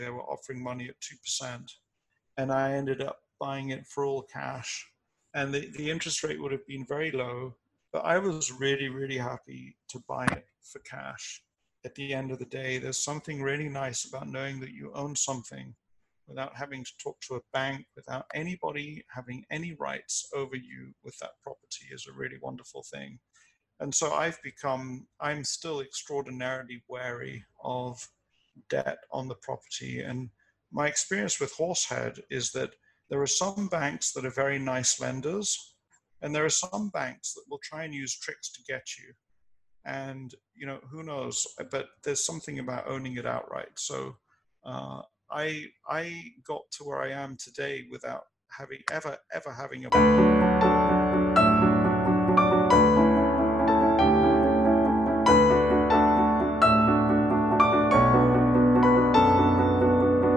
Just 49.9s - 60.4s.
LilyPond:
\new Staff \with { instrumentName = "Grand piano" } { \time 4/4 \key d \major \tempo 4 = 93 << { <b' b''>4 <a' a''>4 <e'' e'''>4. <d'' d'''>8 | <b' b''>4. <a' a''>8 <g' g''>2 | <b' b''>4 <a' a''>4 <e'' e'''>4. <d'' d'''>8 | <cis'' cis'''>4. <b' b''>8 <a' a''>2 | } \\ { \tuplet 3/2 { d,8 <fis d' fis'>8 <fis d' fis'>8 <fis d' fis'>8 <fis d' fis'>8 <fis d' fis'>8 a,8 <fis d' fis'>8 <fis d' fis'>8 <fis d' fis'>8 <fis d' fis'>8 <fis d' fis'>8 } | \tuplet 3/2 { d,8 <a cis' e'>8 <a cis' e'>8 <a cis' e'>8 <a cis' e'>8 <a cis' e'>8 d,8 <a cis' e'>8 <a cis' e'>8 <a cis' e'>8 <a cis' e'>8 <a cis' e'>8 } | \tuplet 3/2 { d,8 <a d' fis'>8 <a d' fis'>8 <a d' fis'>8 <a d' fis'>8 <a d' fis'>8 a,8 <a d' fis'>8 <a d' fis'>8 <a d' fis'>8 <a d' fis'>8 <a d' fis'>8 } | \tuplet 3/2 { b,,8 <b d' fis'>8 <b d' fis'>8 <b d' fis'>8 <b d' fis'>8 <b d' fis'>8 fis,8 <b d' fis'>8 <b d' fis'>8 <b d' fis'>8 <b d' fis'>8 <b d' fis'>8 } | } >> }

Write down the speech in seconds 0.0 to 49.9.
They were offering money at 2%. And I ended up buying it for all cash and the, the interest rate would have been very low. But I was really, really happy to buy it for cash. At the end of the day, there's something really nice about knowing that you own something without having to talk to a bank, without anybody having any rights over you with that property is a really wonderful thing. And so I've become, I'm still extraordinarily wary of debt on the property. And my experience with Horsehead is that there are some banks that are very nice lenders, and there are some banks that will try and use tricks to get you. And you know, who knows? But there's something about owning it outright. So uh, I I got to where I am today without having ever ever having a